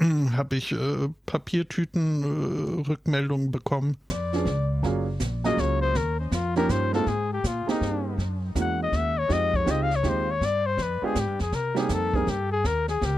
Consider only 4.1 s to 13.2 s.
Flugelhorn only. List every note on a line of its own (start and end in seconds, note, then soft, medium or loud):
4.11 4.71 D5 medium
5.45 5.61 D#5 medium
5.60 5.81 C#5 medium
5.81 5.98 C5 medium
5.97 6.19 A#4 medium
6.20 6.34 C#4 soft
6.33 6.56 F4 medium
6.57 6.72 A#4 loud
6.71 6.94 C5 medium
6.94 7.09 A4 medium
7.08 7.31 G#4 medium
7.33 7.48 G4 medium
7.47 7.69 F4 medium
7.70 8.16 D#4 medium
8.60 8.80 F#5 medium
8.83 8.98 D#5 medium
8.96 9.20 E5 medium
9.18 9.34 C#5 medium
9.33 9.58 D#5 loud
9.56 9.72 C#5 medium
9.71 9.84 D#5 medium
9.83 9.97 F5 loud
9.96 10.11 C#5 medium
10.09 10.32 C5 medium
10.31 10.47 C#5 medium
10.45 10.68 D5 medium
10.66 10.84 C5 medium
10.82 11.07 B4 medium
11.05 11.21 G#4 medium
11.20 11.41 G4 medium
11.41 11.56 G#4 medium
11.55 11.78 A#4 medium
11.78 11.95 G#4 medium
11.93 12.17 A4 medium
12.15 12.31 G#4 medium
12.30 12.51 G4 medium
12.52 12.68 G#4 loud
12.66 12.89 A#4 medium
12.89 13.07 G#4 medium
13.05 13.17 G4 medium